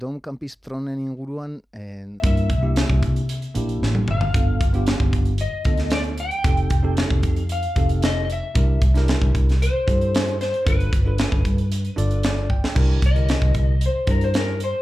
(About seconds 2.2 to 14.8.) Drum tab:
CC |----------------|----------------|----------------|----------------|
HH |xxx-x-xxxxxx----|x-xxx-xxx-xxxxxx|xxx-x-xxxxxxx-x-|x-xxx-xxx-xxxxxx|
SD |----o-------o---|----o------oo---|----o-------o---|---oo--o----o-o-|
T1 |-------------o--|----------------|----------------|----------------|
T2 |--------------o-|----------------|----------------|----------------|
FT |---------------o|----------------|----------------|----------------|
BD |o-o--oo---------|o-o--oo---o-----|o-o--oo---o-----|o-o--oo---o-----|

CC |----------------|x---------------|
HH |xxx-x-xxxxxxx---|--xxx-x-x-xxx-x-|
SD |----o-------o--o|----o-------o---|
T1 |----------------|----------------|
T2 |----------------|----------------|
FT |----------------|----------------|
BD |o-o--oo-------o-|o-o--oo---o-----|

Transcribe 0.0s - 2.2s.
Don Campistronen inguruan, en,